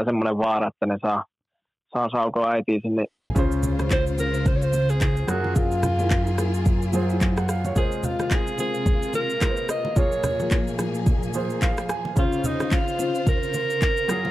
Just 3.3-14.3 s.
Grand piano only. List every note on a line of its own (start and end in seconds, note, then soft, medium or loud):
3.35 5.24 C#3 medium
3.35 5.25 C#4 medium
3.35 5.25 F4 medium
3.35 5.26 C5 medium
5.27 6.90 F#3 medium
5.27 6.90 F4 medium
5.27 6.91 G#4 medium
5.27 6.92 A#4 medium
6.93 7.76 F#3 medium
6.93 7.75 F4 medium
6.93 7.77 G#4 medium
6.93 7.22 C5 medium
7.38 7.48 F#5 medium
7.49 7.64 F5 medium
7.65 7.91 C#5 medium
7.75 9.38 G#3 medium
7.75 9.38 F4 medium
7.75 9.39 A#4 medium
7.75 9.39 C5 medium
9.41 9.96 G#3 soft
9.41 9.95 F4 soft
9.41 9.97 A#4 soft
9.41 9.50 B4 soft
9.50 10.01 C5 medium
9.95 11.31 A#3 medium
9.95 11.31 F4 medium
9.95 11.32 G#4 medium
9.95 11.33 C#5 medium
11.34 12.17 A#3 medium
11.34 12.16 F4 medium
11.34 12.17 G#4 medium
11.34 12.17 C5 medium
11.62 11.87 F5 medium
11.90 12.15 G#5 medium
12.15 14.05 C#3 medium
12.15 14.05 C#4 medium
12.15 14.06 F4 medium
12.15 14.07 C5 medium
14.08 14.30 F#3 medium
14.08 14.30 F4 medium
14.08 14.30 G#4 medium
14.08 14.30 A#4 medium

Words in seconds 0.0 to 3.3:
semmoinen vaara, että ne saa, saa saukoa äitiin sinne,